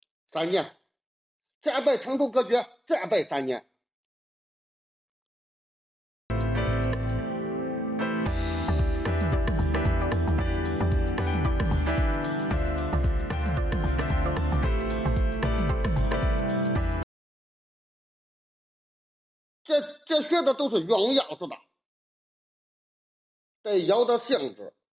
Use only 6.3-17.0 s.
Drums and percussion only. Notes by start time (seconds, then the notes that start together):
6.40 shaker
6.56 shaker
6.67 shaker
6.82 shaker
6.93 cross-stick, shaker
7.09 shaker
8.26 kick, crash, shaker
8.41 shaker
8.53 open hi-hat, shaker
8.68 shaker
8.79 kick, shaker
8.94 shaker
9.05 cross-stick, open hi-hat, shaker
9.21 mid tom, shaker
9.32 kick, shaker
9.47 kick, cross-stick, mid tom, shaker
9.59 open hi-hat, shaker
9.74 cross-stick, shaker
9.85 kick, shaker
10.01 shaker
10.12 cross-stick, open hi-hat, shaker
10.28 shaker
10.39 kick, shaker
10.54 shaker
10.65 open hi-hat, shaker
10.81 shaker
10.92 kick, shaker
11.07 shaker
11.18 cross-stick, open hi-hat, shaker
11.33 mid tom, shaker
11.45 kick, shaker
11.60 kick, cross-stick, mid tom, shaker
11.72 open hi-hat, shaker
11.87 shaker
11.98 kick, shaker
12.13 shaker
12.24 open hi-hat, shaker
12.40 shaker
12.51 kick, shaker
12.66 shaker
12.78 open hi-hat, shaker
12.93 shaker
13.04 kick, shaker
13.19 shaker
13.30 cross-stick, open hi-hat, shaker
13.46 mid tom, shaker
13.57 kick, shaker
13.72 kick, cross-stick, mid tom, shaker
13.84 open hi-hat, shaker
13.99 cross-stick, shaker
14.10 kick, shaker
14.26 shaker
14.37 cross-stick, open hi-hat, shaker
14.53 shaker
14.63 kick, shaker
14.79 shaker
14.90 open hi-hat, shaker
15.05 shaker
15.16 kick, shaker
15.32 shaker
15.43 cross-stick, open hi-hat, shaker
15.58 mid tom, shaker
15.69 kick, shaker
15.85 kick, cross-stick, mid tom, shaker
15.96 open hi-hat, shaker
16.12 cross-stick, shaker
16.22 kick, shaker
16.38 shaker
16.49 open hi-hat, shaker
16.65 shaker
16.76 kick, shaker
16.91 shaker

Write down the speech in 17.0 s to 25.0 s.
这这学的都是用药知道？对药的性质，